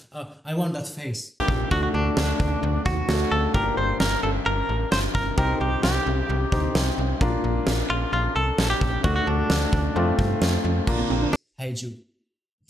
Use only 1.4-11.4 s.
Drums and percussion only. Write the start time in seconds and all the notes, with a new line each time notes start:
1.48 kick
1.71 kick
2.17 snare
2.40 kick
2.86 kick
3.09 snare
3.54 kick
4.00 snare
4.92 snare
5.15 kick
5.38 kick
5.83 snare
6.52 kick
6.75 snare
7.21 kick
7.67 snare
8.58 snare
8.81 kick
9.04 kick
9.50 snare
9.73 kick
10.19 kick
10.42 snare
10.87 kick, crash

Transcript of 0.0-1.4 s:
uh, I want that face,